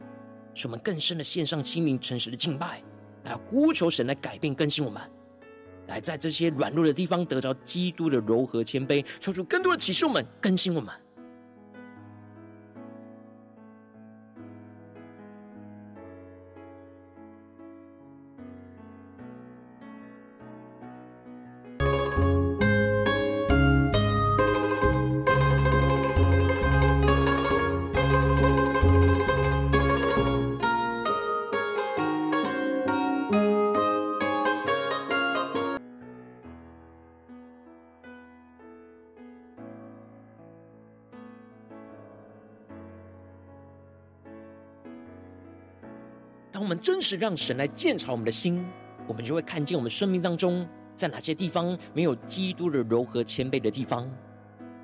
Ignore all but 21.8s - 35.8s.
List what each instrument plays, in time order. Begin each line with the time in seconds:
Already playing: nylon-string guitar C#4 F4 G#4
21.86 mandolin C#5
21.93 mandolin C#5
21.99 mandolin C#5
22.06 mandolin C#5
22.12 mandolin C#5
22.16 upright bass F2, nylon-string guitar C#4 F4 G#4
22.22 mandolin C#5
22.59 upright bass G#1, nylon-string guitar G#3, mandolin C5
23.05 nylon-string guitar C#4 D#4 G#4, mandolin C#5
23.49 upright bass C#2, nylon-string guitar C#4 D#4 G#4, mandolin F5
23.93 upright bass G#1, nylon-string guitar G#3, mandolin D#5
24.38 nylon-string guitar D#4 G#4 C5, mandolin G#4 C5
24.47 mandolin G#4 C5
24.54 mandolin G#4 C5
24.63 mandolin G#4 C5
24.69 mandolin G#4 C5
24.75 mandolin G#4 C5
24.81 upright bass C2, nylon-string guitar D#4 G#4 C5, mandolin G#4 C5
24.89 mandolin G#4 C5
25.27 upright bass C#2, nylon-string guitar C#3, mandolin G#4 C5
25.35 mandolin G#4 C5
25.41 mandolin C5
25.45 mandolin G#4
25.50 mandolin G#4 C5
25.58 mandolin G#4 C5
25.65 mandolin G#4 C5
25.72 nylon-string guitar C#4 F4 G#4, mandolin G#4 C5
25.81 mandolin G#4 C5
25.88 mandolin G#4 C5
25.96 mandolin G#4 C5
26.02 mandolin G#4 C5
26.09 mandolin G#4 C5
26.16 upright bass F2, nylon-string guitar C#4 F4 G#4, mandolin G#4 C5
26.23 mandolin G#4 C5
26.32 mandolin G#4 C5
26.38 mandolin G#4 C5
26.44 mandolin G#4
26.49 mandolin G#4 C5
26.56 mandolin G#4 C5
26.61 upright bass C#2, nylon-string guitar C#3, mandolin C5
26.66 mandolin G#4
26.71 mandolin G#4 C5
26.82 mandolin G#4 C5
26.88 mandolin C5
27.03 mandolin G#4
27.07 nylon-string guitar C#4 F4 G#4, mandolin C#5
27.12 mandolin A#4
27.16 mandolin C#5
27.21 mandolin A#4
27.27 mandolin A#4 C#5
27.32 mandolin A#4 C#5
27.38 mandolin C#5
27.44 mandolin A#4 C#5
27.49 upright bass F2, nylon-string guitar C#4 F4 G#4, mandolin A#4 C#5
27.58 mandolin A#4 C#5
27.93 upright bass C#2, nylon-string guitar C#3, mandolin G#4 C5
28.02 mandolin G#4 C5
28.10 mandolin G#4 C5
28.19 mandolin G#4 C5
28.25 mandolin G#4 C5
28.33 mandolin G#4
28.37 nylon-string guitar C#4 F4 G#4, mandolin G#4 C5
28.43 mandolin C5
28.48 mandolin G#4 C5
28.53 mandolin G#4
28.57 mandolin C5
28.64 mandolin G#4 C5
28.71 mandolin G#4 C5
28.76 mandolin G#4
28.81 upright bass F2, nylon-string guitar C#4 F4 G#4, mandolin C5
28.86 mandolin G#4 C5
28.93 mandolin G#4 C5
29.01 mandolin G#4 C5
29.07 mandolin G#4 C5
29.13 mandolin G#4 C5
29.19 mandolin G#4 C5
29.27 upright bass C#2, nylon-string guitar C#3, mandolin G#4 C5
29.36 mandolin G#4 C5
29.42 mandolin G#4 C5
29.51 mandolin G#4 C5
29.72 nylon-string guitar C#4 F4 G#4, mandolin G#4 C#5
29.79 mandolin A#4 C#5
29.88 mandolin A#4 C#5
29.95 mandolin A#4 C#5
30.02 mandolin A#4 C#5
30.08 mandolin A#4 C#5
30.15 upright bass B1, nylon-string guitar C#4 F4 G#4, mandolin A#4 C#5
30.22 mandolin A#4
30.26 mandolin C#5
30.60 nylon-string guitar A#3, mandolin F4 A#4
31.05 nylon-string guitar G#4 A#4 C#5, mandolin A#4 D#5
31.52 nylon-string guitar G#4 A#4 C#5, mandolin A#4 C#5
31.75 mandolin G#4 C5
31.97 nylon-string guitar D#3, mandolin F#4 A#4
32.32 mandolin A#4 C#5
32.43 nylon-string guitar C#4 D#4 F#4, mandolin F#4 C5
32.85 nylon-string guitar C#4 D#4 F#4, mandolin F#4 A#4
33.29 nylon-string guitar G#3, mandolin D#4 G#4
33.74 nylon-string guitar D#4 G#4 C5, mandolin C5 D#5
34.20 nylon-string guitar D#4 G#4 C5, mandolin G#4 C#5
34.45 mandolin G#4 C5
34.64 nylon-string guitar C#3, mandolin A#4 C#5
34.90 mandolin C5 D#5
35.08 nylon-string guitar C#4 F4 A#4, mandolin C#5 F5
35.35 mandolin C5 D#5
35.54 nylon-string guitar C#4 F4 A#4, mandolin A#4 C#5